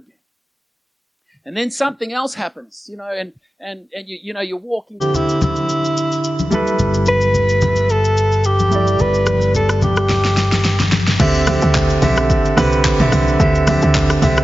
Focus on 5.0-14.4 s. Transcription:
Already playing: D3 C4 E4 G4
5.01 shaker
5.14 E4, low conga, shaker
5.29 shaker
5.41 E4, high conga, low conga, shaker
5.56 shaker
5.69 shaker
5.85 shaker
5.97 shaker
6.12 shaker
6.24 shaker
6.39 high conga, shaker
6.50 G3 E4 A4 B4, high conga, shaker
6.67 shaker
6.79 G1, low conga, shaker
6.94 shaker
7.06 B4, high conga, shaker
7.21 shaker
7.34 low conga, shaker
7.49 shaker
7.61 high conga, low conga, shaker
7.76 shaker
7.89 A4, shaker
8.05 shaker
8.17 shaker
8.32 shaker
8.44 G4, shaker
8.59 high conga, shaker
8.70 G3 E4 A4 D5, high conga, shaker
8.87 shaker
8.99 G1 B4, low conga, shaker
9.14 shaker
9.26 cross-stick, high conga, shaker
9.41 shaker
9.54 A4, low conga, shaker
9.69 cross-stick, shaker
9.82 G4, high conga, low conga, shaker
9.96 cross-stick, shaker
10.09 snare, low conga, shaker
10.25 snare, shaker
10.37 snare, shaker
10.52 snare, high conga, shaker
10.64 snare, shaker
10.79 snare, high conga, shaker
10.92 snare, high conga, shaker
11.07 snare, shaker
11.19 D2 D3 C4 G4 E5, kick, crash, low conga, shaker
11.35 shaker
11.47 D3 C4 G4 E5, cross-stick, open hi-hat, high conga, shaker
11.62 D2, shaker
11.75 kick, clap, low conga, shaker
11.90 shaker
12.02 B1 D3 C4 G4 E5, open hi-hat, high conga, low conga, shaker
12.17 cross-stick, shaker
12.30 kick, shaker
12.45 shaker
12.57 C2 D3 C4 G4 B4, cross-stick, open hi-hat, shaker
12.72 shaker
12.85 kick, clap, shaker
12.99 D3 C4 G4 E5, mid tom, high conga, shaker
13.12 C2, cross-stick, open hi-hat, high conga, shaker
13.28 shaker
13.39 D2 D3 C4 G4 E5, kick, low conga, shaker
13.55 shaker
13.67 D3 C4 G4 E5, cross-stick, open hi-hat, high conga, shaker
13.82 D2, shaker
13.95 kick, clap, low conga, shaker
14.10 cross-stick, shaker
14.22 C2 D3 C4 G4 E5, open hi-hat, high conga, low conga, shaker
14.37 cross-stick, shaker

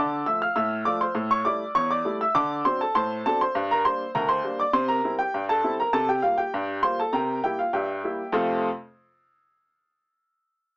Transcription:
Already playing: D3 D5 A5 D6
0.26 F3 A3 F4 E5 E6
0.42 F5 F6
0.56 A2 E5 E6
0.85 F3 A3 F4 D5 D6
1.01 C5 C6
1.15 A2
1.31 C#5 C#6
1.45 G3 A3 E4 D5 D6
1.75 E2 C#5 C#6
1.91 D5 D6
2.05 G3 A3 E4
2.21 E5 E6
2.35 D3 D5 A5 D6
2.65 F#3 C4 D4 C5 C6
2.81 A4 A5
2.95 A2 C5 A5 C6
3.26 F#3 C4 D4 A4 A5
3.41 C5 C6
3.55 G2
3.71 A#4 A#5
3.85 G3 A#3 D4 C5 C6
4.15 D2 A#4 A#5
4.29 C5 C6
4.44 G3 A#3 D4
4.60 D5 D6
4.73 C3 C5 C6
4.88 A#4 A#5
5.04 G3 C4 E4
5.19 G4 G5
5.34 G2
5.49 A4 A5
5.64 G3 C4 E4
5.80 A#4 A#5
5.93 C3 A4 A5
6.09 G4 G5
6.22 G3 A#3 F4 F5
6.38 G4 G5
6.54 G2
6.83 G3 A#3 F4 C5 C6
7.00 A4 A5
7.13 C3 A#4 G5 A#5
7.44 G3 A#3 E4 G4 G5
7.59 F4 F5
7.73 G2 G4 E5 G5
8.04 G3 A#3 E4
8.32 F2 C3 A3 C4 F4 A4 F5

